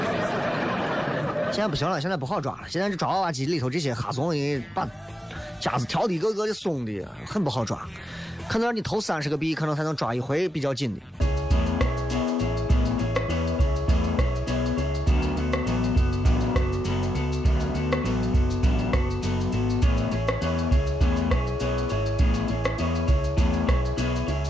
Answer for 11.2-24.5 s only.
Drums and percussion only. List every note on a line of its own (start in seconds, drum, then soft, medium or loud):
11.21 kick medium
11.21 ride soft
11.21 shaker medium
11.37 shaker medium
11.50 kick medium
11.50 ride medium
11.50 shaker medium
11.66 shaker soft
11.81 kick medium
11.81 cross-stick medium
11.81 ride soft
11.81 shaker soft
11.97 shaker medium
12.10 ride medium
12.10 shaker medium
12.28 shaker medium
12.40 ride soft
12.40 shaker medium
12.57 shaker medium
12.70 kick loud
12.70 ride medium
12.70 shaker medium
12.85 shaker medium
12.99 ride soft
12.99 shaker soft
13.15 cross-stick loud
13.15 shaker soft
13.30 ride medium
13.30 shaker medium
13.47 shaker medium
13.59 kick medium
13.59 ride soft
13.59 shaker soft
13.76 shaker medium
13.88 kick medium
13.88 ride medium
13.88 shaker medium
14.04 shaker soft
14.18 kick medium
14.18 cross-stick medium
14.18 ride soft
14.18 shaker medium
14.36 shaker medium
14.48 ride medium
14.48 shaker medium
14.66 shaker medium
14.78 ride soft
14.78 shaker soft
14.95 shaker medium
15.07 kick loud
15.07 ride medium
15.07 shaker medium
15.22 shaker medium
15.37 ride soft
15.37 shaker soft
15.53 cross-stick medium
15.53 shaker medium
15.67 ride medium
15.67 shaker medium
15.84 shaker medium
15.96 kick loud
15.96 ride soft
15.96 shaker medium
16.13 shaker medium
16.25 kick medium
16.25 ride medium
16.25 shaker medium
16.41 shaker soft
16.56 kick medium
16.56 cross-stick medium
16.56 ride soft
16.56 shaker soft
16.73 shaker medium
16.85 ride medium
16.85 shaker medium
17.03 shaker medium
17.15 ride soft
17.15 shaker soft
17.33 shaker medium
17.45 kick loud
17.45 ride medium
17.45 shaker medium
17.60 shaker medium
17.75 ride soft
17.75 shaker soft
17.92 cross-stick medium
17.92 shaker soft
18.06 ride medium
18.06 shaker medium
18.23 shaker medium
18.34 kick loud
18.34 ride soft
18.34 shaker soft
18.50 shaker medium
18.63 kick medium
18.63 ride medium
18.63 shaker medium
18.79 shaker soft
18.93 kick medium
18.93 cross-stick medium
18.93 ride soft
18.93 shaker soft
19.11 shaker medium
19.23 ride medium
19.23 shaker medium
19.41 shaker medium
19.52 ride soft
19.52 shaker soft
19.70 shaker medium
19.82 kick loud
19.82 ride medium
19.82 shaker medium
19.97 shaker medium
20.12 ride soft
20.12 shaker soft
20.28 cross-stick medium
20.28 shaker medium
20.42 ride medium
20.42 shaker medium
20.58 shaker medium
20.71 kick medium
20.71 ride soft
20.71 shaker soft
20.87 shaker medium
21.01 kick medium
21.01 ride medium
21.01 shaker medium
21.17 shaker soft
21.31 kick medium
21.31 cross-stick medium
21.31 ride soft
21.31 shaker soft
21.47 shaker medium
21.60 ride medium
21.60 shaker medium
21.78 shaker medium
21.90 ride soft
21.90 shaker medium
22.06 shaker medium
22.19 kick loud
22.19 ride medium
22.19 shaker medium
22.34 shaker medium
22.48 ride soft
22.48 shaker soft
22.64 cross-stick medium
22.64 shaker soft
22.78 ride medium
22.78 shaker medium
22.95 shaker medium
23.08 kick medium
23.08 ride soft
23.08 shaker medium
23.24 shaker medium
23.38 kick medium
23.38 ride medium
23.38 shaker medium
23.53 shaker soft
23.68 kick medium
23.68 cross-stick medium
23.68 ride soft
23.68 shaker medium
23.85 shaker medium
23.98 ride medium
23.98 shaker medium
24.16 shaker medium
24.28 ride soft
24.28 shaker soft
24.45 shaker medium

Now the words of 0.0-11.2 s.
现在不行了，现在不好抓了。现在这抓娃娃机里头这些哈怂的，把夹子挑的一个个的松的，很不好抓。可能你投三十个币，可能才能抓一回比较紧的